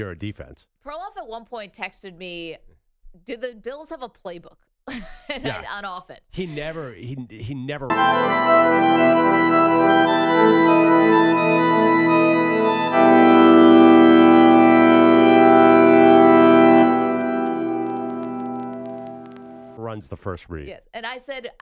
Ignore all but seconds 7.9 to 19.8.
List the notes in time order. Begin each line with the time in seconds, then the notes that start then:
7.96 E1 E2 G5
8.13 B4
8.21 G3
8.29 B5
8.46 E5
8.63 B4
8.71 G3
8.80 G5
8.96 B2 E5
9.15 B4
9.23 G3
9.31 B5
9.49 E5
9.69 B4
9.78 G3
9.88 G5
10.06 E1 E2 A5
10.26 B4
10.37 A3
10.47 B5
10.67 D#5
10.88 B4
11.00 A3
11.11 A5
11.35 E1 E2 D#5
11.58 B4
11.70 A3
11.83 B5
12.08 D#5
12.34 B4
12.49 A3
12.64 A5
12.92 E1 E2 B2 G3 B3 E4 G4